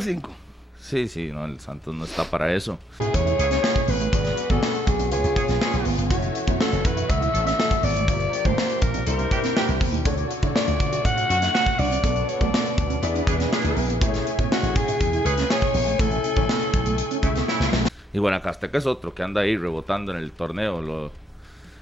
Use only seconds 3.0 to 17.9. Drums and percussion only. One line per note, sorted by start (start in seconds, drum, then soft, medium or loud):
3.02 closed hi-hat medium
3.14 kick medium
3.14 closed hi-hat medium
3.27 closed hi-hat soft
3.39 closed hi-hat medium
3.51 snare soft
3.51 closed hi-hat medium
3.64 snare loud
3.76 kick medium
3.76 closed hi-hat medium
3.88 open hi-hat medium
4.01 closed hi-hat medium
4.13 kick loud
4.13 closed hi-hat loud
4.25 snare soft
4.25 closed hi-hat soft
4.37 closed hi-hat medium
4.50 kick medium
4.50 closed hi-hat soft
4.63 snare loud
4.75 closed hi-hat medium
4.87 kick loud
4.87 closed hi-hat medium
4.99 closed hi-hat medium
5.12 closed hi-hat medium
5.24 closed hi-hat medium
5.36 kick medium
5.36 closed hi-hat medium
5.48 snare soft
5.48 closed hi-hat medium
5.62 snare loud
5.73 closed hi-hat soft
5.85 open hi-hat medium
5.99 closed hi-hat medium
6.10 kick loud
6.10 closed hi-hat loud
6.22 closed hi-hat soft
6.35 closed hi-hat medium
6.47 kick medium
6.47 closed hi-hat soft
6.61 snare loud
6.72 closed hi-hat soft
6.85 kick loud
6.85 closed hi-hat medium
6.97 closed hi-hat medium
7.10 kick medium
7.10 closed hi-hat medium
7.22 closed hi-hat soft
7.35 closed hi-hat medium
7.47 snare soft
7.47 closed hi-hat medium
7.60 snare loud
7.71 kick medium
7.71 closed hi-hat medium
7.83 open hi-hat medium
7.96 closed hi-hat medium
8.08 kick loud
8.08 closed hi-hat loud
8.20 closed hi-hat soft
8.33 closed hi-hat medium
8.45 kick medium
8.45 closed hi-hat soft
8.58 snare loud
8.70 closed hi-hat soft
8.82 kick loud
8.82 closed hi-hat medium
8.94 closed hi-hat medium
9.07 closed hi-hat medium
9.19 closed hi-hat soft
9.31 kick loud
9.31 closed hi-hat medium
9.44 snare soft
9.44 closed hi-hat medium
9.57 snare loud
9.69 closed hi-hat soft
9.81 kick medium
9.81 open hi-hat medium
9.94 closed hi-hat medium
10.05 kick loud
10.05 closed hi-hat loud
10.17 closed hi-hat soft
10.31 closed hi-hat medium
10.43 kick medium
10.43 closed hi-hat soft
10.56 snare loud
10.68 closed hi-hat soft
10.80 kick loud
10.80 closed hi-hat medium
10.93 closed hi-hat medium
11.05 kick medium
11.05 closed hi-hat medium
11.18 closed hi-hat medium
11.30 closed hi-hat medium
11.42 snare soft
11.42 closed hi-hat medium
11.55 snare loud
11.66 kick medium
11.66 closed hi-hat soft
11.79 open hi-hat medium
11.92 closed hi-hat medium
12.04 kick loud
12.04 closed hi-hat loud
12.16 closed hi-hat soft
12.29 closed hi-hat medium
12.41 kick medium
12.41 closed hi-hat soft
12.54 snare loud
12.66 closed hi-hat medium
12.78 kick loud
12.78 closed hi-hat medium
12.90 closed hi-hat medium
13.03 closed hi-hat medium
13.15 closed hi-hat soft
13.27 kick loud
13.27 closed hi-hat medium
13.40 snare soft
13.40 closed hi-hat medium
13.53 snare loud
13.65 closed hi-hat medium
13.77 open hi-hat medium
13.90 closed hi-hat medium
14.02 kick loud
14.02 closed hi-hat loud
14.14 snare soft
14.14 closed hi-hat soft
14.27 closed hi-hat medium
14.39 kick medium
14.39 closed hi-hat soft
14.52 snare loud
14.64 closed hi-hat medium
14.76 kick medium
14.76 closed hi-hat medium
14.88 closed hi-hat medium
15.01 kick medium
15.01 closed hi-hat medium
15.13 closed hi-hat soft
15.26 closed hi-hat medium
15.38 snare soft
15.38 closed hi-hat medium
15.50 snare loud
15.62 kick medium
15.62 closed hi-hat medium
15.74 open hi-hat medium
15.88 closed hi-hat medium
15.99 kick loud
15.99 closed hi-hat loud
16.11 closed hi-hat soft
16.24 closed hi-hat medium
16.36 kick medium
16.36 closed hi-hat soft
16.49 snare loud
16.61 closed hi-hat soft
16.73 kick loud
16.73 closed hi-hat medium
16.86 closed hi-hat medium
16.98 closed hi-hat medium
17.11 closed hi-hat medium
17.23 kick medium
17.23 closed hi-hat medium
17.36 snare soft
17.36 closed hi-hat medium
17.48 snare medium
17.61 snare medium
17.73 snare loud
17.85 snare loud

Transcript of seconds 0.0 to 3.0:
cinco. Sí, sí, no, el Santos no está para eso.